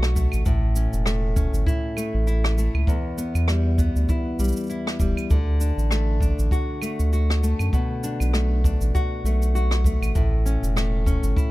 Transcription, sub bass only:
0.00 0.27 B1 loud
0.33 0.43 A1 medium
0.46 0.88 A1 medium
0.93 1.48 E1 medium
1.53 1.64 G1 loud
2.14 2.69 A1 loud
2.74 2.85 C#2 medium
3.35 3.90 E2 medium
3.96 4.06 D2 loud
4.39 4.53 B1 medium
5.00 5.13 E1 medium
5.30 5.72 D2 medium
5.77 6.33 A1 medium
6.38 6.49 A1 loud
6.99 7.54 D2 loud
7.60 7.70 F#2 medium
8.20 8.75 B1 medium
8.81 8.91 A1 loud
9.24 9.96 B1 loud
10.02 10.12 A1 medium
10.16 10.57 A1 medium
10.62 11.17 E1 medium
11.23 11.34 G1 loud

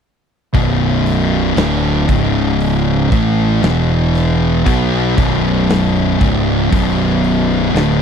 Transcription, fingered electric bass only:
0.55 1.53 B0 loud
1.57 2.05 D1 medium
2.09 3.08 C#1 loud
3.12 3.60 A1 loud
3.63 4.62 E1 medium
4.66 5.14 B1 medium
5.18 6.17 B0 loud
6.22 6.69 C#1 loud
6.73 7.71 B0 loud
7.74 8.02 D1 loud

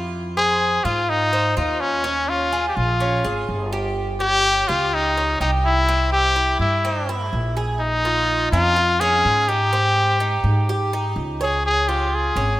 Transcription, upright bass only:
0.00 0.78 F2 medium
0.85 1.52 G#2 medium
1.57 2.70 D#2 medium
2.77 3.21 A#1 medium
3.25 3.47 G#1 medium
3.49 4.62 G1 medium
4.69 5.37 C#2 medium
5.40 6.54 C2 medium
6.59 7.28 G2 medium
7.33 8.46 A#1 medium
8.52 9.20 F2 loud
9.25 10.38 G#2 medium
10.44 11.12 G#2 medium
11.16 12.30 C#2 medium
12.36 12.59 G#1 medium

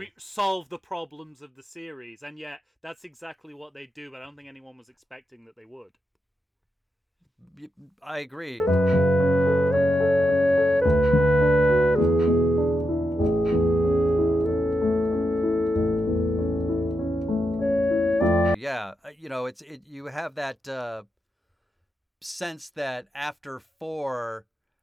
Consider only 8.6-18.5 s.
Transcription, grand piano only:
8.60 8.70 F2 soft
8.60 8.70 C#4 soft
8.60 8.70 G#4 soft
8.60 8.71 B4 soft
8.67 10.80 F#2 soft
8.93 9.36 C#3 soft
9.20 9.63 C#4 soft
9.47 9.90 A4 soft
9.74 10.18 C#4 soft
10.01 10.45 A4 soft
10.29 10.73 C#4 soft
10.58 10.85 A4 soft
10.85 11.96 D2 soft
11.13 11.59 D3 soft
11.41 11.87 D4 soft
11.70 11.99 F#4 soft
11.98 13.17 E2 soft
12.27 12.76 B2 soft
12.58 13.08 D4 soft
12.89 13.21 E4 soft
13.19 15.72 A1 soft
13.52 14.04 E2 soft
13.85 14.36 C#4 soft
14.18 14.68 E4 soft
14.49 15.00 C#4 soft
14.82 15.32 A3 soft
15.12 15.63 C#4 soft
15.43 15.95 E4 soft
15.75 18.16 A1 soft
16.07 16.57 E2 soft
16.39 16.87 C#4 soft
16.69 17.17 E4 soft
16.99 17.47 C#4 soft
17.28 17.78 A3 soft
17.59 18.08 C#4 soft
17.90 18.21 E4 soft
18.21 18.54 F2 soft
18.21 18.54 A3 soft
18.21 18.54 C4 soft
18.21 18.54 F4 soft

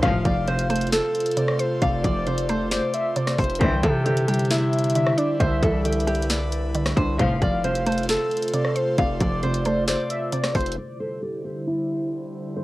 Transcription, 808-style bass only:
0.03 0.24 F1 loud
0.25 1.00 F1 loud
1.82 2.03 F1 loud
2.04 2.80 F1 loud
3.39 3.60 F1 loud
3.61 3.83 C2 loud
3.83 5.14 C3 loud
5.40 5.62 C2 loud
5.63 6.93 C2 loud
6.97 7.18 C2 loud
7.19 7.41 F1 loud
7.42 8.17 F1 loud
8.98 9.20 F1 loud
9.21 9.96 F1 loud
10.55 10.77 F1 loud

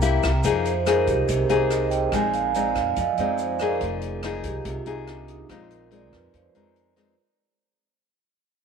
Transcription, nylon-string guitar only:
0.00 0.42 C3 soft
0.00 0.31 A#3 soft
0.00 0.31 E4 medium
0.00 0.31 G4 medium
0.44 1.27 F3 soft
0.44 0.72 A#3 soft
0.44 0.72 D#4 soft
0.44 0.72 G#4 soft
0.86 1.46 A#3 medium
0.86 1.47 D#4 medium
0.86 1.47 G#4 soft
1.29 2.11 C3 soft
1.49 2.09 A#3 medium
1.49 2.10 D#4 medium
1.49 2.10 G#4 medium
2.13 2.95 A#2 soft
2.13 2.52 G#3 soft
2.13 2.52 C4 soft
2.13 2.52 D#4 medium
2.55 2.97 G#3 soft
2.55 2.97 C4 medium
2.55 2.97 D#4 soft
2.97 3.79 F3 soft
3.19 3.57 G#3 soft
3.19 3.58 C4 soft
3.19 3.58 D#4 medium
3.61 4.20 A#3 medium
3.61 4.20 D#4 medium
3.61 4.21 G#4 medium
3.82 4.64 F3 soft
4.24 4.83 A#3 soft
4.24 4.83 D#4 soft
4.24 4.84 G#4 medium
4.66 5.47 C3 soft
4.86 5.46 A#3 medium
4.86 5.46 D#4 medium
4.86 5.46 G#4 medium
5.50 6.32 A#2 soft
5.50 5.88 G#3 soft
5.50 5.89 C4 soft
5.50 5.89 D#4 medium
5.91 6.51 G#3 soft
5.91 6.51 C4 soft
5.91 6.51 D#4 medium
6.34 7.16 F3 soft
6.55 6.93 G#3 soft
6.55 6.93 C4 soft
6.55 6.94 D#4 medium
6.96 7.14 G#3 medium
6.96 7.14 C4 medium
6.96 7.14 D#4 medium

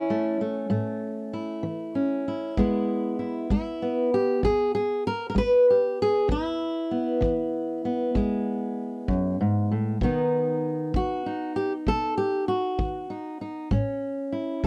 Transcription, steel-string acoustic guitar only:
0.00 0.34 E3 medium
0.00 1.64 C#4 medium
0.00 0.39 E4 medium
0.10 0.40 A3 soft
0.41 0.69 A3 soft
0.70 1.26 A2 medium
0.70 2.53 A3 medium
1.33 2.27 E4 soft
1.63 2.19 E3 medium
1.95 2.54 C#4 medium
2.28 2.59 E4 medium
2.57 3.13 E2 medium
2.57 3.51 G#3 medium
2.57 3.82 B3 medium
2.57 3.19 E4 medium
3.19 3.50 E4 soft
3.51 4.07 G#3 medium
3.51 4.13 E4 medium
3.82 6.91 B3 medium
4.14 4.44 G4 medium
4.43 4.99 E2 medium
4.43 4.74 G#4 loud
4.75 5.06 G#4 medium
5.07 5.28 A#4 medium
5.30 5.37 A#4 medium
5.35 5.91 G#3 medium
5.35 5.68 B4 loud
5.70 6.00 G4 medium
6.02 6.31 G#4 loud
6.28 6.85 E2 medium
6.28 10.02 E4 medium
6.91 7.85 B3 soft
7.21 7.77 E3 medium
7.85 10.01 B3 soft
8.15 8.71 E2 medium
8.15 9.97 G#3 medium
9.08 9.39 F#2 medium
9.41 9.71 G#2 medium
9.71 10.01 A2 medium
10.02 10.57 B2 medium
10.02 10.95 D#3 medium
10.02 13.69 B3 medium
10.02 11.25 D#4 medium
10.96 11.50 D#3 medium
10.96 11.56 F#4 medium
11.26 13.09 D#4 soft
11.56 11.72 G4 medium
11.88 12.43 B2 medium
11.88 12.17 A4 loud
12.18 12.48 G4 medium
12.48 13.41 F#4 medium
12.78 13.34 D#3 medium
13.10 13.40 D#4 soft
13.41 13.68 D#4 soft
13.71 14.27 A2 medium
13.71 14.67 C#4 medium
14.32 14.67 E4 medium

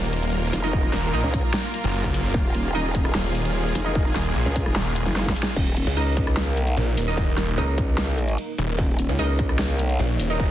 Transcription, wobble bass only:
0.53 0.92 F1 loud
1.24 1.42 C#2 loud
2.34 3.13 D#1 medium
3.75 4.14 F1 loud
4.46 4.64 C#2 loud
4.66 4.74 F1 loud
5.06 5.35 F#1 loud
5.57 5.85 D#1 medium
5.97 6.53 C#2 loud
6.53 6.76 C2 loud
7.58 8.37 C#2 loud
8.79 9.07 D#1 medium
9.19 9.75 C#2 loud
9.75 9.98 C2 loud

